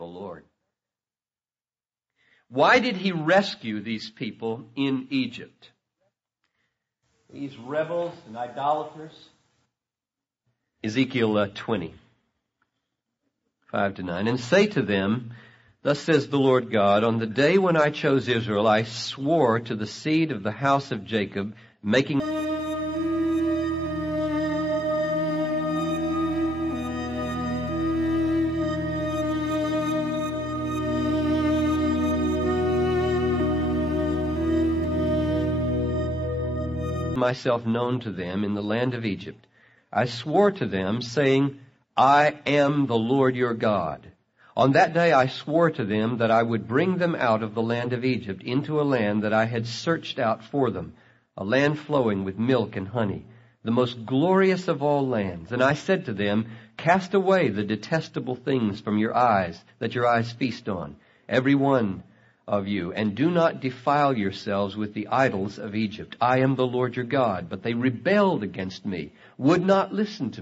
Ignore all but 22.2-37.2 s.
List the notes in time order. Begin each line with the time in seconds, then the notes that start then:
Already playing: E2 B2 E3 D#4 D#5
22.32 B4
22.89 F#5
22.94 E4
23.86 D#4
24.38 G5
24.83 D#4
25.78 E4
26.73 B3
27.67 E4
28.61 B3 D#4
29.21 F#4
30.53 D#4
32.07 D#5
32.46 F#4
33.39 D#4
34.36 E4
34.84 D#4
36.24 E4 F#5
36.58 F#5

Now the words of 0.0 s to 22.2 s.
the Lord. Why did he rescue these people in Egypt? These rebels and idolaters. Ezekiel uh, 20, 5 to 9. And say to them, Thus says the Lord God, on the day when I chose Israel, I swore to the seed of the house of Jacob, making